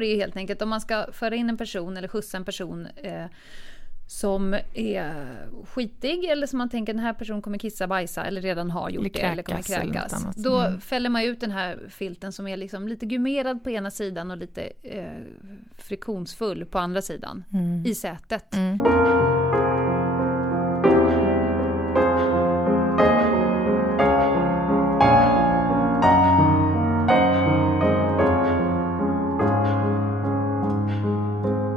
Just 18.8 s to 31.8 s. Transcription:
X:1
M:6/8
L:1/8
Q:3/8=58
K:Fphr
V:1 name="Grand piano"
[FB]2 [CFA]4 | [C=E=G]3 [FAc]3 | [K:Db] [Ace]3 [Adf]3 | [dfa]3 [egb]3 |
[ceg]2 e [FAd]3 | [DFA]4- [DFA] z |]
V:2 name="Grand piano" clef=bass
F,, C,2 F, C F, | =E,, =G, C F,, F, [A,C] | [K:Db] E,, G, [A,C] D,, F, [A,D] | B,,, F, [B,D] G,, E, B, |
G,, E, [A,C] F,, F, [A,D] | A,, A, [A,D] A,, A, [A,C] |]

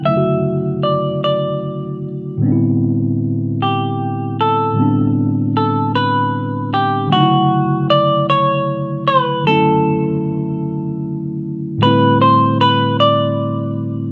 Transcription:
X:1
M:6/8
L:1/8
Q:3/8=51
K:Ador
V:1 name="Clean electric guitar"
e2 d d2 z | z3 G2 A- | A2 A B2 G | F2 d ^c2 B |
A4- A z | B c B d3 |]
V:2 name="Tine electric piano"
[^C,D,F,A,EF]6 | [A,,D,G,B,CDE]6 | [A,,D,G,B,CD]6 | [^C,D,F,A,^DE]6 |
[D,F,A,^CE]6 | [A,,D,G,A,CE]6 |]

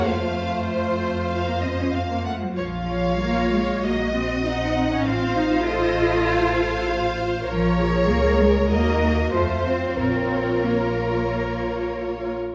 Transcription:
X:1
M:4/4
L:1/16
Q:1/4=96
K:Bbm
V:1 name="Violin section"
f4 c4 f2 e2 f2 g2 | f8 e4 g4 | f4 e4 f8 | B12 c4 |
d12- d2 z2 |]
V:2 name="Violin section"
c12- c2 z2 | d2 d6 e8 | c4 c4 c2 c6 | d8 e4 c4 |
B12- B2 z2 |]
V:3 name="Viola section"
F12- F2 z2 | F4 F4 G4 E4 | F4 =A2 A6 F4 | F2 A6 G4 F4 |
F12- F2 z2 |]
V:4 name="Cello section"
=A,8- A, B, C D C B, A, G, | F,4 B,2 A,2 B,2 C2 C3 D | C2 E2 F8- F2 z2 | F,4 B,2 A,2 B,2 B,2 =A,2 C2 |
C4 B,8- B,2 z2 |]
V:5 name="Double bass section" clef=bass
F,,12- F,,2 z2 | B,,,8 B,,,8 | =A,,,16 | B,,,4 D,,4 E,,4 F,,4 |
B,,,12- B,,,2 z2 |]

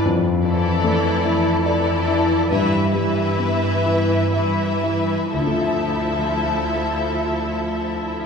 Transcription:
X:1
M:6/8
L:1/8
Q:3/8=43
K:Ddor
V:1 name="Violin section"
z [Ad]3 [Ad]2 | [Be] [Be]3 [Be]2 | [Ae]6 |]
V:2 name="Grand piano"
F,, F, A, E d E | G,, G, B, E e E | [D,,D,A,Fe]6 |]
V:3 name="Viola section"
z [E,E]3 [E,E]2 | [E,E] [E,E]3 [E,E]2 | [F,E]6 |]
V:4 name="Cello section" clef=bass
F,,3 F,,3 | G,,3 G,,3 | D,,6 |]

